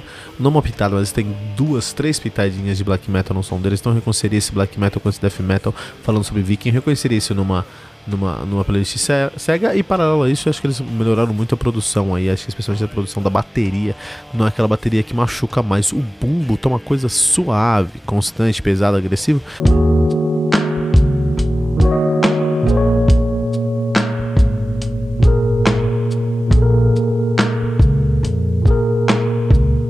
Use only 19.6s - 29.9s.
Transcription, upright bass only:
X:1
M:4/4
L:1/16
Q:"Swing 16ths" 1/4=70
K:Bbphr
V:1 name="Upright bass" clef=bass
E,,2 z4 D,,2 B,,,2 z4 B,,,2- | B,,,2 z4 A,,,6- A,,, z3 | B,,,2 z4 D,,2 F,,2 z4 D,, z |]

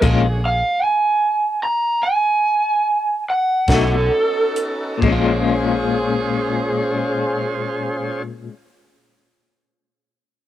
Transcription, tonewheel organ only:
X:1
M:12/8
L:1/8
Q:3/8=44
K:Bbm
V:1 name="Tonewheel organ"
[=D,GA_d] z8 [D^D^F=A]3 | [DFAc]12 |]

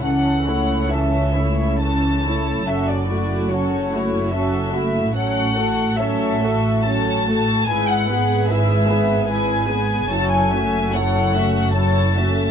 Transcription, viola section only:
X:1
M:3/4
L:1/8
Q:1/4=73
K:F#m
V:1 name="Viola section"
[E,C] [A,E] [E,C] [A,E] [E,C] [A,E] | [F,C] [A,F] [F,C] [A,F] [F,C] [A,F] | [F,C] A, [F,C] A, [F,C] A, | [G,E] [B,G] [G,E] [B,G] [G,E] [B,G] |
[F,E] [A,C] [F,E] [A,C] [F,E] [A,C] |]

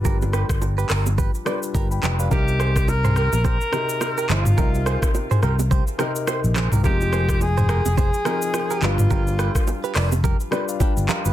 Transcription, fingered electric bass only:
X:1
M:4/4
L:1/16
Q:"Swing 16ths" 1/4=106
K:Cm
V:1 name="Fingered electric bass" clef=bass
G,,,3 G,,,3 G,,,3 z3 G,,,2 F,,,2 | C,,6- C,, B,,,2 z4 z G,,,2 | C,,3 z3 C,,3 z4 B,,,2 C,, | F,,,6- F,,, F,,,2 z4 z G,,,2 |
G,,,3 z3 F,,,3 z4 G,,, z G,,, |]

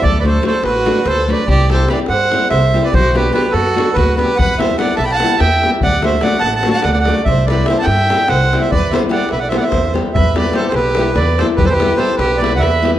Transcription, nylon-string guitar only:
X:1
M:7/8
L:1/8
Q:1/4=146
K:Em
V:1 name="Nylon-string guitar"
z [F,A,DF] [F,A,DF] z [F,A,DF] z [F,A,DF] | z [G,CEG] [G,CEG] z [G,CEG] z [G,CEG] | z [F,B,DF] [F,B,DF] z [F,B,DF] z [F,B,DF] | z [G,B,EG] [G,B,EG] z [G,B,EG] z [G,B,EG] |
z [F,A,DF] [F,A,DF] z [F,A,DF] z [F,A,DF] | z [G,CEG] [G,CEG] z [G,CEG] z [G,CEG] | z [G,B,EG] [G,B,EG] z [G,B,EG] z [G,B,EG] | z [G,B,EG] [G,B,EG] z [G,B,EG] z [G,B,EG] |
z [G,B,EG] [G,B,EG] z [G,B,EG] z [G,B,EG] |]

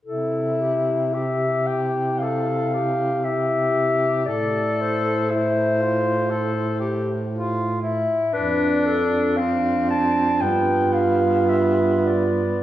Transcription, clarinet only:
X:1
M:4/4
L:1/8
Q:1/4=58
K:C
V:1 name="Clarinet"
A G e g f2 e2 | d c6 z | B A f a g f e d |]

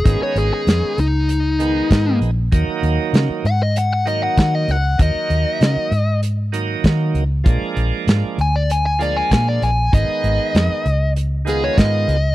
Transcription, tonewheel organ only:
X:1
M:4/4
L:1/8
Q:1/4=97
K:Ebm
V:1 name="Tonewheel organ"
[E,A,CD]3 z2 [E,A,CE]2 z | [E,G,B,E]3 z2 [E,G,B,E]2 z | [E,G,B,E]3 z2 [E,G,B,E]2 z | [F,A,B,=D]3 z2 [F,A,B,D]2 z |
[E,A,CE]3 z2 [E,A,CF]2 z |]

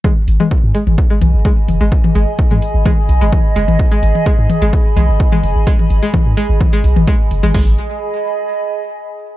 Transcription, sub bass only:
X:1
M:4/4
L:1/16
Q:1/4=128
K:G#m
V:1 name="Sub bass" clef=bass
z2 G,,, z2 G,, z G,,, z2 B,,, G,,, z2 F,,, G,,, | z2 G,,, z2 G,, z G,,, z2 B,,, G,,, z2 F,,, G,,, | z2 G,,, z2 G,, z G,,, z2 B,,, G,,, z2 F,,, G,,, | z2 G,,, z2 G,, z G,,, z2 B,,, G,,, z2 F,,, G,,, |
G,,,2 z12 z2 |]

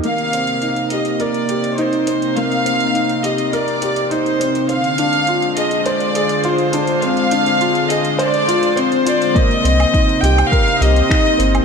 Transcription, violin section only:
X:1
M:4/4
L:1/8
Q:1/4=103
K:Cm
V:1 name="Violin section"
f3 e d2 c2 | f3 e d2 c2 | f3 e d2 c2 | f3 e d2 c d |
e3 g f e3 |]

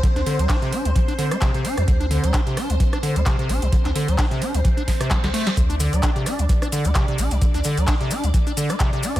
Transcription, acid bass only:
X:1
M:4/4
L:1/16
Q:"Swing 16ths" 1/4=130
K:Dm
V:1 name="Acid bass" clef=bass
D, D D, G, D C, D F, E, D D, A, C, C, D F, | D, D D, G, D C, D F, E, D D, A, C, C, D F, | D, D D, G, D C, D F, E, D F, C, D, D, A, D, | D, D D, G, D C, D F, E, D D, A, C, C, D F, |
D, D D, G, D C, D F, E, D D, A, C, C, D F, |]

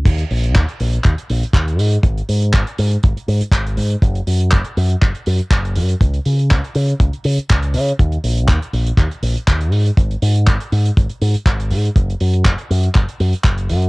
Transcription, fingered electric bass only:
X:1
M:4/4
L:1/8
Q:"Swing 16ths" 1/4=121
K:D#m
V:1 name="Fingered electric bass" clef=bass
D,, A,,, D,, A,,, D,, A,,, D,, G,, | G,,, G,, G,,, G,, G,,, G,, G,,, G,, | F,,, F,, F,,, F,, F,,, F,, F,,, F,, | C,, C, C,, C, C,, C, C,, C, |
D,, A,,, D,, A,,, D,, A,,, D,, G,, | G,,, G,, G,,, G,, G,,, G,, G,,, G,, | F,,, F,, F,,, F,, F,,, F,, F,,, F,, |]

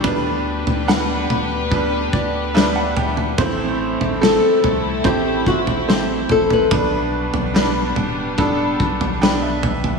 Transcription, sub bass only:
X:1
M:4/4
L:1/16
Q:1/4=72
K:G
V:1 name="Sub bass" clef=bass
D,,3 D,,3 D,,4 D,,6 | A,,,3 A,,,2 z C,,2 A,,,6 A,,,2 | B,,,3 B,,,3 D,,,4 B,,,6 |]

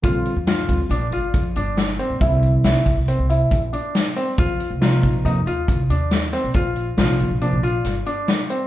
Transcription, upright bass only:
X:1
M:5/4
L:1/16
Q:1/4=138
K:Cm
V:1 name="Upright bass" clef=bass
B,,,2 z F,,3 D,, z B,,,2 G,,,2 F,,2 G,,,4- G,,, B,,, | C,,4 C,, z C,, C,, z C,,3 B,,,2 z6 | F,,2 z C,,3 B,, z F,,2 E,,2 C,,2 E,,4- E,, _C,, | B,,,4 B,,, z B,,, B,,, z B,,,3 G,,,2 z6 |]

